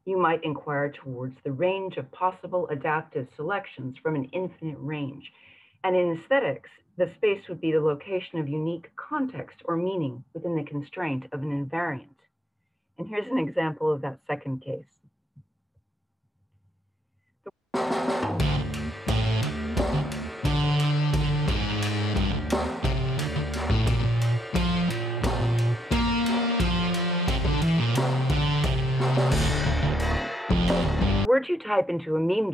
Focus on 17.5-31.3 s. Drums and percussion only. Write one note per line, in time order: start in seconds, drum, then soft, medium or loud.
17.74 snare medium
17.90 snare medium
18.08 snare medium
18.23 mid tom medium
18.40 kick loud
18.40 ride medium
18.74 ride medium
19.08 kick loud
19.08 ride medium
19.43 ride medium
19.77 kick loud
19.77 snare loud
19.77 ride medium
20.12 ride medium
20.45 kick loud
20.45 ride medium
20.80 ride medium
21.13 kick loud
21.13 ride medium
21.48 kick medium
21.48 ride medium
21.82 ride medium
22.16 kick loud
22.16 ride medium
22.50 snare loud
22.50 ride medium
22.84 kick loud
22.84 ride medium
23.19 ride medium
23.53 snare soft
23.53 ride medium
23.70 kick medium
23.87 kick loud
23.87 ride medium
24.21 ride medium
24.55 kick loud
24.55 ride medium
24.90 ride medium
25.24 kick loud
25.24 snare loud
25.24 ride medium
25.58 ride medium
25.92 kick loud
25.92 ride medium
26.26 snare soft
26.26 ride medium
26.60 kick loud
26.60 ride medium
26.94 ride medium
27.28 kick loud
27.28 ride medium
27.45 kick loud
27.62 ride medium
27.95 snare loud
27.95 ride medium
28.29 kick loud
28.29 ride medium
28.64 kick loud
28.64 ride medium
29.00 snare medium
29.17 snare medium
29.32 kick loud
29.32 crash loud
29.32 crash medium
30.00 crash medium
30.51 kick loud
30.68 snare loud
30.68 crash medium
31.02 kick loud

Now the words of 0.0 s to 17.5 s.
you might inquire towards the range of possible adaptive selections from an infinite range. And in aesthetics, the space would be the location of unique context or meaning within the constraint of an invariant. And here's an example of that second case. The